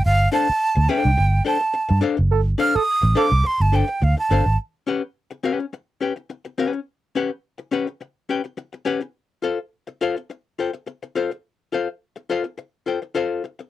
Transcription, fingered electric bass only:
X:1
M:4/4
L:1/16
Q:1/4=105
K:Glyd
V:1 name="Fingered electric bass" clef=bass
G,,,2 z3 D,, z =C,, G,,,2 z3 G,, z F,,, | G,,,2 z3 A,,, z =C,, z G,,,2 z D,, z G,,, ^G,,, | z16 | z16 |
z16 | z16 |]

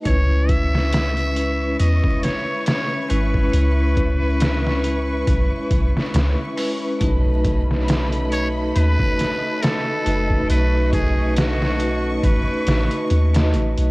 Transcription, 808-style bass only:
X:1
M:4/4
L:1/16
Q:"Swing 16ths" 1/4=69
K:C#m
V:1 name="808-style bass" clef=bass
C,,8 E,, z4 z G,,,2 | C,,8 B,,, z B,,, z C,, z3 | B,,,8 D,, z4 z F,,,2 | B,,,8 A,,, z A,,, z D,,2 A,,, B,,, |]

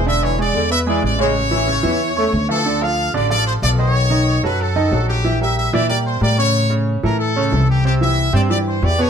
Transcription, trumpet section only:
X:1
M:4/4
L:1/8
Q:1/4=185
K:Aphr
V:1 name="Trumpet section"
e ^c d2 e d d c- | ^c6- c A- | A f2 d d c d ^c- | ^c3 =B A3 G- |
G e e d d c d ^c- | ^c z2 B A3 G | G e2 d d c d ^c |]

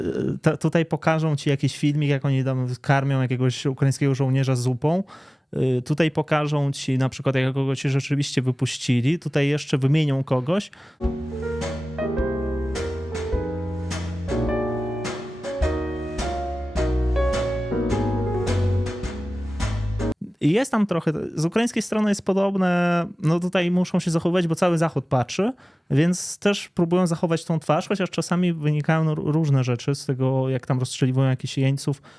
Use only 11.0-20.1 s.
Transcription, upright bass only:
X:1
M:4/4
L:1/8
Q:"Swing" 1/4=105
K:Ebm
V:1 name="Upright bass" clef=bass
E,,4 =C,,2 =E,,2 | F,,3 C,, z4 | E,,2 D,,2 C,,2 B,,,2 | A,,,2 G,,, z D,,2 A,,,2 |]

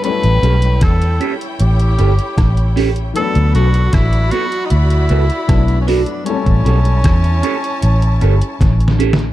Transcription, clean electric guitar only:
X:1
M:4/4
L:1/8
Q:1/4=77
K:Amix
V:1 name="Clean electric guitar"
z [CGA] z [CGA] z [CGA] z [CGA] | z [B,FA] z [B,FA] z [B,FA] z [B,FA] | z [CGA] z [CGA] z [CGA] z [CGA] |]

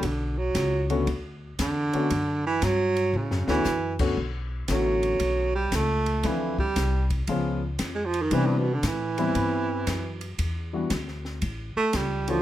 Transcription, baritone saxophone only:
X:1
M:4/4
L:1/16
Q:"Swing" 1/4=116
K:Bm
V:1 name="Baritone saxophone" clef=bass
D,2 F,4 z6 D,4- | D,2 E,2 F,4 C,2 E,4 z2 | z4 F,6 G,2 A,4 | E,2 G,4 z6 z ^G, ^E, ^D, |
E, G,, B,, D, E,12 | z8 z2 A,2 G,2 ^E,2 |]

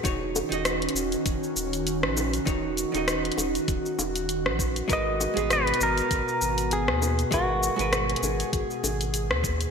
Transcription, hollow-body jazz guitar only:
X:1
M:4/4
L:1/16
Q:"Swing 16ths" 1/4=99
K:G#m
V:1 name="Hollow-body jazz guitar"
[D,DFc]3 [D,DFd]12- [D,DFd] | [D,DFc]3 [D,DFd]12- [D,DFd] | [G,FAB]3 [G,B,FG]12- [G,B,FG] | [G,FAB]3 [G,FAB]12- [G,FAB] |]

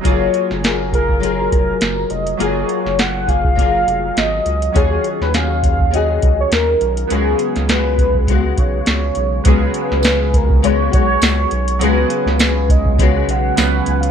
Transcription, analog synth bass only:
X:1
M:4/4
L:1/16
Q:"Swing 16ths" 1/4=102
K:C#mix
V:1 name="Analog synth bass" clef=bass
F,,,2 z F,,,6- F,,, E,,,2 F,,,2 E,,,2 | F,,,2 z F,,,6- F,,, E,,,2 G,,,2 C,,2 | D,,2 z D,,6- D,, C,,2 D,,2 B,,,2 | C,,2 z C,,6- C,, B,,,2 C,,2 B,,,2 |
C,,2 z C,,6- C,, B,,,2 C,,2 B,,,2 | C,,2 z C,,6- C,, B,,,2 C,,2 C,,2 |]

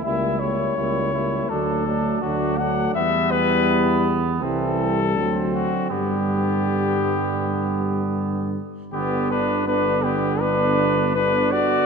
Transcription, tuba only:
X:1
M:4/4
L:1/8
Q:1/4=81
K:G
V:1 name="Tuba" clef=bass
^C,,2 C,,2 D,,2 D,,2 | E,,4 C,,2 D,,2 | G,,6- G,, z | G,,,8 |]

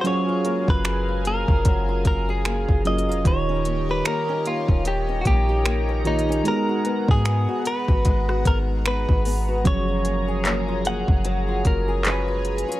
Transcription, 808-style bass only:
X:1
M:4/4
L:1/16
Q:"Swing 16ths" 1/4=75
K:F#
V:1 name="808-style bass" clef=bass
z3 F,,,4 F,,, F,,,2 F,,,3 F,,,2 E,,, | D,,,4 z3 D,,,3 A,,,6 | z3 G,,2 z2 G,,, G,,,2 G,,,3 G,,,3 | F,,,6- F,,, F,,,3 F,,,4- F,,, z |]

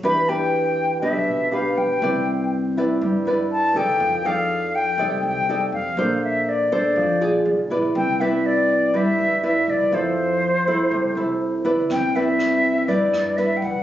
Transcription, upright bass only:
X:1
M:4/4
L:1/8
Q:1/4=122
K:C
V:1 name="Upright bass" clef=bass
E,,4 B,,, B,,,2 E,, | C,,4 G,, G,,2 C,, | F,,4 C,, C,,2 F,, | _B,,,4 F,, B,,, =B,,, _B,,, |
C,,4 G,, G,,2 C,, | F,,4 C,, C,,2 D,, | C,,4 G,, G,,2 C,, |]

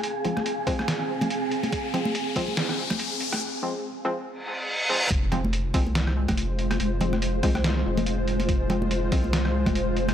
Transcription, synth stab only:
X:1
M:4/4
L:1/8
Q:"Swing 16ths" 1/4=142
K:Fm
V:1 name="Synth stab" clef=bass
z [F,A,C] z [F,A,C] z4 | z [F,A,C] z [F,A,C] z4 | z [F,A,C] z [F,A,C] z3 [F,A,C] | z [F,A,C] z [F,A,C] z4 |
z [F,A,C] z [F,A,C] z4 | z [F,A,C] z [F,A,C] z4 |]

